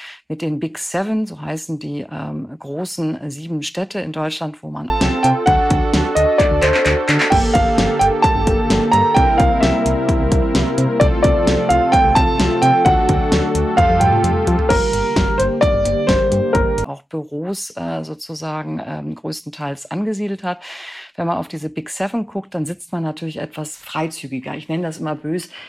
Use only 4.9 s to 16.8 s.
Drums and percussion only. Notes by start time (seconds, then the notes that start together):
5.01 snare, closed hi-hat
5.24 closed hi-hat
5.47 kick, closed hi-hat
5.70 kick, closed hi-hat
5.94 snare, closed hi-hat
6.17 closed hi-hat
6.40 kick, clap, closed hi-hat
6.62 clap, closed hi-hat
6.74 clap
6.86 clap, closed hi-hat
7.09 clap, closed hi-hat
7.20 clap
7.32 kick, crash
7.55 kick, closed hi-hat
7.78 snare, closed hi-hat
8.01 closed hi-hat
8.24 kick, closed hi-hat
8.47 kick, closed hi-hat
8.70 snare, closed hi-hat
8.93 closed hi-hat
9.17 kick, closed hi-hat
9.40 kick, closed hi-hat
9.63 snare, closed hi-hat
9.86 closed hi-hat
10.09 kick, closed hi-hat
10.32 kick, closed hi-hat
10.55 snare, closed hi-hat
10.78 closed hi-hat
11.01 kick, closed hi-hat
11.24 kick, closed hi-hat
11.47 snare, closed hi-hat
11.70 closed hi-hat
11.93 kick, closed hi-hat
12.16 kick, closed hi-hat
12.40 snare, closed hi-hat
12.63 closed hi-hat
12.86 kick, closed hi-hat
13.09 kick, closed hi-hat
13.32 snare, closed hi-hat
13.55 closed hi-hat
13.78 kick, closed hi-hat, high tom
14.01 closed hi-hat, mid tom
14.13 mid tom
14.24 closed hi-hat, mid tom
14.47 closed hi-hat, floor tom
14.59 floor tom
14.70 kick, closed hi-hat, crash
14.93 closed hi-hat
15.16 kick, snare, closed hi-hat
15.40 closed hi-hat
15.63 kick, closed hi-hat
15.85 closed hi-hat
16.09 kick, snare, closed hi-hat
16.32 closed hi-hat
16.55 kick, closed hi-hat
16.78 closed hi-hat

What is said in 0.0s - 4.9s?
mit den Big Seven, so heißen die ähm, großen sieben Städte in Deutschland, wo man